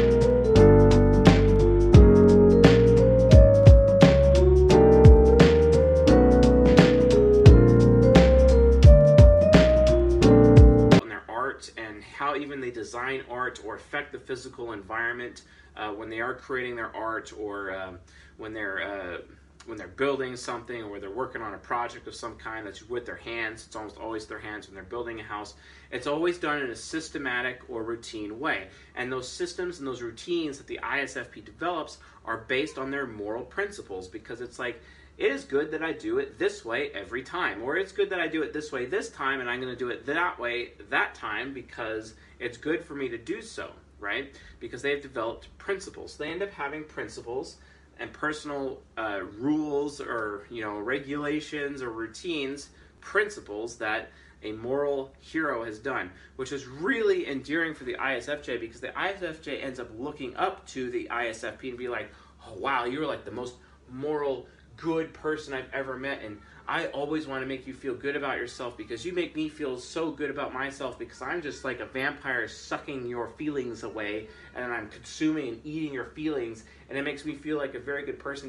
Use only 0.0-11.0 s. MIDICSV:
0, 0, Header, 1, 5, 480
1, 0, Start_track
1, 0, Tempo, 689655
1, 1353, Time_signature, 4, 2, 24, 8
1, 7652, End_track
2, 0, Start_track
2, 0, Title_t, "Vibraphone"
2, 0, Program_c, 0, 11
2, 0, Note_on_c, 0, 70, 84
2, 156, Note_on_c, 0, 71, 87
2, 165, Note_off_c, 0, 70, 0
2, 224, Note_off_c, 0, 71, 0
2, 310, Note_on_c, 0, 69, 87
2, 1118, Note_on_c, 0, 65, 75
2, 1139, Note_off_c, 0, 69, 0
2, 1356, Note_on_c, 0, 68, 92
2, 1362, Note_off_c, 0, 65, 0
2, 1719, Note_off_c, 0, 68, 0
2, 1754, Note_on_c, 0, 70, 90
2, 2076, Note_on_c, 0, 72, 86
2, 2087, Note_off_c, 0, 70, 0
2, 2264, Note_off_c, 0, 72, 0
2, 2292, Note_on_c, 0, 75, 78
2, 2316, Note_on_c, 0, 73, 97
2, 2320, Note_off_c, 0, 75, 0
2, 3015, Note_on_c, 0, 65, 63
2, 3019, Note_off_c, 0, 73, 0
2, 3042, Note_off_c, 0, 65, 0
2, 3044, Note_on_c, 0, 66, 78
2, 3282, Note_on_c, 0, 69, 95
2, 3286, Note_off_c, 0, 66, 0
2, 3677, Note_on_c, 0, 70, 88
2, 3681, Note_off_c, 0, 69, 0
2, 3994, Note_on_c, 0, 72, 93
2, 4008, Note_off_c, 0, 70, 0
2, 4237, Note_on_c, 0, 71, 105
2, 4241, Note_off_c, 0, 72, 0
2, 4953, Note_on_c, 0, 68, 81
2, 4976, Note_off_c, 0, 71, 0
2, 5196, Note_on_c, 0, 70, 99
2, 5200, Note_off_c, 0, 68, 0
2, 5589, Note_on_c, 0, 72, 100
2, 5598, Note_off_c, 0, 70, 0
2, 5892, Note_off_c, 0, 72, 0
2, 5920, Note_on_c, 0, 70, 100
2, 6027, Note_off_c, 0, 70, 0
2, 6165, Note_on_c, 0, 74, 110
2, 6524, Note_off_c, 0, 74, 0
2, 6554, Note_on_c, 0, 75, 103
2, 6880, Note_on_c, 0, 65, 83
2, 6887, Note_off_c, 0, 75, 0
2, 7118, Note_on_c, 0, 69, 92
2, 7123, Note_off_c, 0, 65, 0
2, 7567, Note_off_c, 0, 69, 0
2, 7598, Note_on_c, 0, 67, 92
2, 7652, Note_off_c, 0, 67, 0
2, 7652, End_track
3, 0, Start_track
3, 0, Title_t, "Grand piano"
3, 0, Program_c, 1, 0
3, 0, Note_on_c, 1, 56, 63
3, 0, Note_on_c, 1, 59, 57
3, 0, Note_on_c, 1, 63, 57
3, 0, Note_on_c, 1, 66, 58
3, 0, Note_on_c, 1, 70, 67
3, 369, Note_off_c, 1, 56, 0
3, 371, Note_off_c, 1, 59, 0
3, 374, Note_off_c, 1, 63, 0
3, 376, Note_off_c, 1, 66, 0
3, 379, Note_off_c, 1, 70, 0
3, 384, Note_on_c, 1, 55, 59
3, 392, Note_on_c, 1, 59, 55
3, 397, Note_on_c, 1, 62, 55
3, 401, Note_on_c, 1, 65, 56
3, 408, Note_on_c, 1, 69, 64
3, 1329, Note_off_c, 1, 55, 0
3, 1333, Note_off_c, 1, 59, 0
3, 1336, Note_off_c, 1, 62, 0
3, 1338, Note_off_c, 1, 65, 0
3, 1341, Note_off_c, 1, 69, 0
3, 1343, Note_on_c, 1, 54, 62
3, 1350, Note_on_c, 1, 56, 42
3, 1353, Note_on_c, 1, 61, 52
3, 1358, Note_on_c, 1, 63, 58
3, 1365, Note_on_c, 1, 68, 64
3, 1393, Note_on_c, 1, 58, 58
3, 1409, Note_off_c, 1, 56, 0
3, 3240, Note_off_c, 1, 54, 0
3, 3245, Note_off_c, 1, 61, 0
3, 3247, Note_off_c, 1, 63, 0
3, 3251, Note_off_c, 1, 68, 0
3, 3259, Note_off_c, 1, 58, 0
3, 3264, Note_on_c, 1, 53, 62
3, 3269, Note_on_c, 1, 58, 58
3, 3271, Note_on_c, 1, 62, 57
3, 3278, Note_on_c, 1, 63, 57
3, 3285, Note_on_c, 1, 67, 67
3, 4209, Note_off_c, 1, 53, 0
3, 4212, Note_off_c, 1, 58, 0
3, 4213, Note_off_c, 1, 62, 0
3, 4216, Note_off_c, 1, 63, 0
3, 4220, Note_off_c, 1, 67, 0
3, 4221, Note_on_c, 1, 51, 66
3, 4228, Note_on_c, 1, 57, 58
3, 4234, Note_on_c, 1, 59, 57
3, 4238, Note_on_c, 1, 61, 55
3, 4242, Note_on_c, 1, 66, 70
3, 5167, Note_off_c, 1, 51, 0
3, 5171, Note_off_c, 1, 57, 0
3, 5174, Note_off_c, 1, 59, 0
3, 5176, Note_off_c, 1, 61, 0
3, 5178, Note_off_c, 1, 66, 0
3, 5182, Note_on_c, 1, 50, 60
3, 5188, Note_on_c, 1, 55, 58
3, 5193, Note_on_c, 1, 58, 57
3, 5198, Note_on_c, 1, 60, 59
3, 5204, Note_on_c, 1, 64, 52
3, 5247, Note_on_c, 1, 65, 65
3, 5256, Note_off_c, 1, 64, 0
3, 7080, Note_off_c, 1, 50, 0
3, 7083, Note_off_c, 1, 55, 0
3, 7085, Note_off_c, 1, 58, 0
3, 7087, Note_off_c, 1, 60, 0
3, 7105, Note_on_c, 1, 50, 59
3, 7112, Note_off_c, 1, 65, 0
3, 7112, Note_on_c, 1, 55, 56
3, 7115, Note_on_c, 1, 58, 57
3, 7121, Note_on_c, 1, 60, 55
3, 7125, Note_on_c, 1, 61, 54
3, 7170, Note_on_c, 1, 62, 67
3, 7176, Note_off_c, 1, 61, 0
3, 7652, Note_off_c, 1, 50, 0
3, 7652, Note_off_c, 1, 55, 0
3, 7652, Note_off_c, 1, 58, 0
3, 7652, Note_off_c, 1, 60, 0
3, 7652, Note_off_c, 1, 62, 0
3, 7652, End_track
4, 0, Start_track
4, 0, Title_t, "Upright bass"
4, 0, Program_c, 2, 32
4, 0, Note_on_c, 2, 35, 95
4, 367, Note_off_c, 2, 35, 0
4, 386, Note_on_c, 2, 31, 104
4, 845, Note_off_c, 2, 31, 0
4, 870, Note_on_c, 2, 31, 92
4, 1327, Note_off_c, 2, 31, 0
4, 1353, Note_on_c, 2, 30, 88
4, 1809, Note_off_c, 2, 30, 0
4, 1830, Note_on_c, 2, 34, 88
4, 2287, Note_off_c, 2, 34, 0
4, 2315, Note_on_c, 2, 32, 92
4, 2770, Note_off_c, 2, 32, 0
4, 2793, Note_on_c, 2, 37, 90
4, 3249, Note_off_c, 2, 37, 0
4, 3266, Note_on_c, 2, 36, 98
4, 3725, Note_off_c, 2, 36, 0
4, 3750, Note_on_c, 2, 39, 80
4, 4207, Note_off_c, 2, 39, 0
4, 4230, Note_on_c, 2, 35, 92
4, 4687, Note_off_c, 2, 35, 0
4, 4706, Note_on_c, 2, 35, 86
4, 5165, Note_off_c, 2, 35, 0
4, 5189, Note_on_c, 2, 34, 106
4, 5647, Note_off_c, 2, 34, 0
4, 5667, Note_on_c, 2, 36, 93
4, 6126, Note_off_c, 2, 36, 0
4, 6153, Note_on_c, 2, 38, 85
4, 6381, Note_off_c, 2, 38, 0
4, 6394, Note_on_c, 2, 41, 84
4, 6622, Note_off_c, 2, 41, 0
4, 6628, Note_on_c, 2, 35, 93
4, 7086, Note_off_c, 2, 35, 0
4, 7109, Note_on_c, 2, 34, 97
4, 7567, Note_off_c, 2, 34, 0
4, 7594, Note_on_c, 2, 33, 90
4, 7652, Note_off_c, 2, 33, 0
4, 7652, End_track
5, 0, Start_track
5, 0, Title_t, "Drums"
5, 74, Note_on_c, 9, 82, 50
5, 144, Note_off_c, 9, 82, 0
5, 147, Note_on_c, 9, 82, 58
5, 148, Note_off_c, 9, 82, 0
5, 148, Note_on_c, 9, 64, 58
5, 148, Note_on_c, 9, 82, 39
5, 218, Note_off_c, 9, 64, 0
5, 218, Note_off_c, 9, 82, 0
5, 310, Note_on_c, 9, 82, 44
5, 379, Note_off_c, 9, 82, 0
5, 389, Note_on_c, 9, 42, 74
5, 408, Note_on_c, 9, 63, 44
5, 408, Note_on_c, 9, 82, 62
5, 458, Note_off_c, 9, 42, 0
5, 477, Note_off_c, 9, 63, 0
5, 477, Note_off_c, 9, 82, 0
5, 552, Note_on_c, 9, 82, 45
5, 622, Note_off_c, 9, 82, 0
5, 633, Note_on_c, 9, 64, 71
5, 633, Note_on_c, 9, 82, 52
5, 636, Note_off_c, 9, 82, 0
5, 636, Note_on_c, 9, 42, 50
5, 636, Note_on_c, 9, 82, 46
5, 703, Note_off_c, 9, 64, 0
5, 705, Note_off_c, 9, 42, 0
5, 705, Note_off_c, 9, 82, 0
5, 788, Note_on_c, 9, 63, 61
5, 788, Note_on_c, 9, 82, 50
5, 858, Note_off_c, 9, 63, 0
5, 858, Note_off_c, 9, 82, 0
5, 873, Note_on_c, 9, 42, 68
5, 876, Note_on_c, 9, 82, 56
5, 882, Note_on_c, 9, 38, 109
5, 943, Note_off_c, 9, 42, 0
5, 945, Note_off_c, 9, 82, 0
5, 952, Note_off_c, 9, 38, 0
5, 1031, Note_on_c, 9, 63, 58
5, 1031, Note_on_c, 9, 82, 38
5, 1101, Note_off_c, 9, 63, 0
5, 1101, Note_off_c, 9, 82, 0
5, 1108, Note_on_c, 9, 82, 53
5, 1110, Note_off_c, 9, 82, 0
5, 1110, Note_on_c, 9, 64, 57
5, 1110, Note_on_c, 9, 82, 42
5, 1180, Note_off_c, 9, 64, 0
5, 1180, Note_off_c, 9, 82, 0
5, 1255, Note_on_c, 9, 82, 43
5, 1324, Note_off_c, 9, 82, 0
5, 1343, Note_on_c, 9, 82, 62
5, 1353, Note_on_c, 9, 36, 95
5, 1354, Note_on_c, 9, 42, 88
5, 1412, Note_off_c, 9, 82, 0
5, 1423, Note_off_c, 9, 36, 0
5, 1423, Note_off_c, 9, 42, 0
5, 1499, Note_on_c, 9, 82, 42
5, 1569, Note_off_c, 9, 82, 0
5, 1589, Note_on_c, 9, 63, 47
5, 1589, Note_on_c, 9, 82, 49
5, 1593, Note_off_c, 9, 82, 0
5, 1593, Note_on_c, 9, 82, 52
5, 1658, Note_off_c, 9, 63, 0
5, 1663, Note_off_c, 9, 82, 0
5, 1739, Note_on_c, 9, 82, 43
5, 1809, Note_off_c, 9, 82, 0
5, 1836, Note_on_c, 9, 42, 64
5, 1836, Note_on_c, 9, 82, 55
5, 1841, Note_on_c, 9, 38, 110
5, 1906, Note_off_c, 9, 42, 0
5, 1906, Note_off_c, 9, 82, 0
5, 1910, Note_off_c, 9, 38, 0
5, 1995, Note_on_c, 9, 82, 49
5, 2064, Note_off_c, 9, 82, 0
5, 2064, Note_on_c, 9, 82, 60
5, 2065, Note_off_c, 9, 82, 0
5, 2065, Note_on_c, 9, 64, 56
5, 2065, Note_on_c, 9, 82, 39
5, 2134, Note_off_c, 9, 64, 0
5, 2134, Note_off_c, 9, 82, 0
5, 2221, Note_on_c, 9, 82, 42
5, 2290, Note_off_c, 9, 82, 0
5, 2306, Note_on_c, 9, 42, 79
5, 2313, Note_on_c, 9, 63, 48
5, 2313, Note_on_c, 9, 82, 67
5, 2314, Note_on_c, 9, 36, 85
5, 2375, Note_off_c, 9, 42, 0
5, 2383, Note_off_c, 9, 63, 0
5, 2383, Note_off_c, 9, 82, 0
5, 2384, Note_off_c, 9, 36, 0
5, 2466, Note_on_c, 9, 82, 46
5, 2535, Note_off_c, 9, 82, 0
5, 2545, Note_on_c, 9, 64, 70
5, 2545, Note_on_c, 9, 82, 55
5, 2552, Note_on_c, 9, 36, 98
5, 2555, Note_off_c, 9, 82, 0
5, 2555, Note_on_c, 9, 42, 47
5, 2555, Note_on_c, 9, 82, 45
5, 2615, Note_off_c, 9, 64, 0
5, 2622, Note_off_c, 9, 36, 0
5, 2625, Note_off_c, 9, 42, 0
5, 2625, Note_off_c, 9, 82, 0
5, 2700, Note_on_c, 9, 63, 64
5, 2700, Note_on_c, 9, 82, 47
5, 2770, Note_off_c, 9, 63, 0
5, 2770, Note_off_c, 9, 82, 0
5, 2786, Note_on_c, 9, 82, 57
5, 2792, Note_on_c, 9, 42, 66
5, 2800, Note_on_c, 9, 38, 107
5, 2856, Note_off_c, 9, 82, 0
5, 2861, Note_off_c, 9, 42, 0
5, 2870, Note_off_c, 9, 38, 0
5, 2945, Note_on_c, 9, 63, 55
5, 2945, Note_on_c, 9, 82, 40
5, 3014, Note_off_c, 9, 63, 0
5, 3014, Note_off_c, 9, 82, 0
5, 3027, Note_on_c, 9, 42, 56
5, 3027, Note_on_c, 9, 82, 53
5, 3030, Note_off_c, 9, 82, 0
5, 3030, Note_on_c, 9, 64, 56
5, 3030, Note_on_c, 9, 82, 42
5, 3097, Note_off_c, 9, 42, 0
5, 3099, Note_off_c, 9, 64, 0
5, 3099, Note_off_c, 9, 82, 0
5, 3173, Note_on_c, 9, 82, 42
5, 3243, Note_off_c, 9, 82, 0
5, 3261, Note_on_c, 9, 82, 64
5, 3274, Note_on_c, 9, 42, 91
5, 3331, Note_off_c, 9, 82, 0
5, 3343, Note_off_c, 9, 42, 0
5, 3423, Note_on_c, 9, 82, 41
5, 3493, Note_off_c, 9, 82, 0
5, 3510, Note_on_c, 9, 63, 47
5, 3510, Note_on_c, 9, 82, 48
5, 3511, Note_off_c, 9, 82, 0
5, 3511, Note_on_c, 9, 82, 50
5, 3515, Note_on_c, 9, 36, 89
5, 3580, Note_off_c, 9, 63, 0
5, 3580, Note_off_c, 9, 82, 0
5, 3584, Note_off_c, 9, 36, 0
5, 3657, Note_on_c, 9, 82, 45
5, 3727, Note_off_c, 9, 82, 0
5, 3756, Note_on_c, 9, 42, 63
5, 3756, Note_on_c, 9, 82, 59
5, 3760, Note_on_c, 9, 38, 105
5, 3825, Note_off_c, 9, 42, 0
5, 3826, Note_off_c, 9, 82, 0
5, 3830, Note_off_c, 9, 38, 0
5, 3911, Note_on_c, 9, 82, 50
5, 3980, Note_off_c, 9, 82, 0
5, 3985, Note_on_c, 9, 82, 59
5, 3990, Note_off_c, 9, 82, 0
5, 3990, Note_on_c, 9, 64, 58
5, 3990, Note_on_c, 9, 82, 41
5, 4059, Note_off_c, 9, 64, 0
5, 4059, Note_off_c, 9, 82, 0
5, 4147, Note_on_c, 9, 82, 43
5, 4216, Note_off_c, 9, 82, 0
5, 4228, Note_on_c, 9, 42, 78
5, 4244, Note_on_c, 9, 63, 45
5, 4244, Note_on_c, 9, 82, 63
5, 4297, Note_off_c, 9, 42, 0
5, 4313, Note_off_c, 9, 63, 0
5, 4313, Note_off_c, 9, 82, 0
5, 4393, Note_on_c, 9, 82, 48
5, 4462, Note_off_c, 9, 82, 0
5, 4474, Note_on_c, 9, 42, 50
5, 4474, Note_on_c, 9, 82, 49
5, 4475, Note_off_c, 9, 82, 0
5, 4475, Note_on_c, 9, 64, 72
5, 4475, Note_on_c, 9, 82, 53
5, 4543, Note_off_c, 9, 42, 0
5, 4544, Note_off_c, 9, 64, 0
5, 4544, Note_off_c, 9, 82, 0
5, 4630, Note_on_c, 9, 63, 65
5, 4630, Note_on_c, 9, 82, 46
5, 4633, Note_on_c, 9, 38, 31
5, 4699, Note_off_c, 9, 63, 0
5, 4699, Note_off_c, 9, 82, 0
5, 4703, Note_off_c, 9, 38, 0
5, 4713, Note_on_c, 9, 42, 67
5, 4720, Note_on_c, 9, 82, 54
5, 4722, Note_on_c, 9, 38, 112
5, 4783, Note_off_c, 9, 42, 0
5, 4789, Note_off_c, 9, 82, 0
5, 4791, Note_off_c, 9, 38, 0
5, 4873, Note_on_c, 9, 63, 56
5, 4873, Note_on_c, 9, 82, 40
5, 4943, Note_off_c, 9, 63, 0
5, 4943, Note_off_c, 9, 82, 0
5, 4945, Note_on_c, 9, 42, 54
5, 4945, Note_on_c, 9, 82, 54
5, 4956, Note_off_c, 9, 82, 0
5, 4956, Note_on_c, 9, 64, 60
5, 4956, Note_on_c, 9, 82, 40
5, 5014, Note_off_c, 9, 42, 0
5, 5026, Note_off_c, 9, 64, 0
5, 5026, Note_off_c, 9, 82, 0
5, 5104, Note_on_c, 9, 82, 47
5, 5173, Note_off_c, 9, 82, 0
5, 5190, Note_on_c, 9, 42, 90
5, 5191, Note_on_c, 9, 36, 107
5, 5191, Note_on_c, 9, 82, 64
5, 5260, Note_off_c, 9, 36, 0
5, 5260, Note_off_c, 9, 42, 0
5, 5261, Note_off_c, 9, 82, 0
5, 5345, Note_on_c, 9, 82, 42
5, 5414, Note_off_c, 9, 82, 0
5, 5428, Note_on_c, 9, 82, 50
5, 5435, Note_off_c, 9, 82, 0
5, 5435, Note_on_c, 9, 63, 47
5, 5435, Note_on_c, 9, 82, 47
5, 5505, Note_off_c, 9, 63, 0
5, 5505, Note_off_c, 9, 82, 0
5, 5583, Note_on_c, 9, 82, 45
5, 5652, Note_off_c, 9, 82, 0
5, 5673, Note_on_c, 9, 42, 61
5, 5674, Note_on_c, 9, 82, 58
5, 5678, Note_on_c, 9, 38, 111
5, 5743, Note_off_c, 9, 42, 0
5, 5743, Note_off_c, 9, 82, 0
5, 5747, Note_off_c, 9, 38, 0
5, 5838, Note_on_c, 9, 82, 50
5, 5904, Note_off_c, 9, 82, 0
5, 5904, Note_on_c, 9, 82, 59
5, 5913, Note_off_c, 9, 82, 0
5, 5913, Note_on_c, 9, 64, 60
5, 5913, Note_on_c, 9, 82, 39
5, 5982, Note_off_c, 9, 64, 0
5, 5982, Note_off_c, 9, 82, 0
5, 6068, Note_on_c, 9, 82, 45
5, 6138, Note_off_c, 9, 82, 0
5, 6143, Note_on_c, 9, 42, 77
5, 6153, Note_on_c, 9, 36, 80
5, 6163, Note_on_c, 9, 63, 47
5, 6163, Note_on_c, 9, 82, 64
5, 6213, Note_off_c, 9, 42, 0
5, 6222, Note_off_c, 9, 36, 0
5, 6233, Note_off_c, 9, 63, 0
5, 6233, Note_off_c, 9, 82, 0
5, 6311, Note_on_c, 9, 82, 47
5, 6380, Note_off_c, 9, 82, 0
5, 6392, Note_on_c, 9, 36, 94
5, 6392, Note_on_c, 9, 42, 49
5, 6392, Note_on_c, 9, 82, 47
5, 6394, Note_off_c, 9, 82, 0
5, 6394, Note_on_c, 9, 64, 74
5, 6394, Note_on_c, 9, 82, 53
5, 6461, Note_off_c, 9, 36, 0
5, 6461, Note_off_c, 9, 42, 0
5, 6464, Note_off_c, 9, 64, 0
5, 6464, Note_off_c, 9, 82, 0
5, 6551, Note_on_c, 9, 63, 64
5, 6551, Note_on_c, 9, 82, 45
5, 6620, Note_off_c, 9, 63, 0
5, 6620, Note_off_c, 9, 82, 0
5, 6634, Note_on_c, 9, 42, 63
5, 6642, Note_on_c, 9, 38, 116
5, 6643, Note_on_c, 9, 82, 56
5, 6703, Note_off_c, 9, 42, 0
5, 6712, Note_off_c, 9, 38, 0
5, 6712, Note_off_c, 9, 82, 0
5, 6796, Note_on_c, 9, 63, 55
5, 6796, Note_on_c, 9, 82, 38
5, 6865, Note_off_c, 9, 63, 0
5, 6865, Note_off_c, 9, 82, 0
5, 6868, Note_on_c, 9, 42, 56
5, 6868, Note_on_c, 9, 82, 51
5, 6879, Note_off_c, 9, 82, 0
5, 6879, Note_on_c, 9, 64, 59
5, 6879, Note_on_c, 9, 82, 39
5, 6938, Note_off_c, 9, 42, 0
5, 6949, Note_off_c, 9, 64, 0
5, 6949, Note_off_c, 9, 82, 0
5, 7028, Note_on_c, 9, 82, 46
5, 7098, Note_off_c, 9, 82, 0
5, 7113, Note_on_c, 9, 82, 60
5, 7116, Note_on_c, 9, 42, 91
5, 7183, Note_off_c, 9, 82, 0
5, 7186, Note_off_c, 9, 42, 0
5, 7265, Note_on_c, 9, 82, 41
5, 7334, Note_off_c, 9, 82, 0
5, 7352, Note_on_c, 9, 82, 50
5, 7356, Note_on_c, 9, 36, 87
5, 7359, Note_off_c, 9, 82, 0
5, 7359, Note_on_c, 9, 63, 49
5, 7359, Note_on_c, 9, 82, 49
5, 7425, Note_off_c, 9, 36, 0
5, 7429, Note_off_c, 9, 63, 0
5, 7429, Note_off_c, 9, 82, 0
5, 7505, Note_on_c, 9, 82, 44
5, 7575, Note_off_c, 9, 82, 0
5, 7596, Note_on_c, 9, 42, 65
5, 7600, Note_on_c, 9, 82, 59
5, 7601, Note_on_c, 9, 38, 107
5, 7652, Note_off_c, 9, 38, 0
5, 7652, Note_off_c, 9, 42, 0
5, 7652, Note_off_c, 9, 82, 0
5, 7652, End_track
0, 0, End_of_file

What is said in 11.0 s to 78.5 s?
in their art and how even they design art or affect the physical environment uh, when they are creating their art or um, when they're uh, when they're building something or they're working on a project of some kind that's with their hands it's almost always their hands when they're building a house it's always done in a systematic or routine way. And those systems and those routines that the isfp develops are based on their moral principles because it's like it is good that I do it this way every time, or it's good that I do it this way this time, and I'm going to do it that way that time because it's good for me to do so, right? Because they've developed principles. They end up having principles and personal uh, rules or you know regulations or routines, principles that a moral hero has done, which is really endearing for the ISFJ because the ISFJ ends up looking up to the ISFP and be like, "Oh wow, you're like the most moral." good person I've ever met. And I always want to make you feel good about yourself because you make me feel so good about myself because I'm just like a vampire sucking your feelings away and I'm consuming and eating your feelings. And it makes me feel like a very good person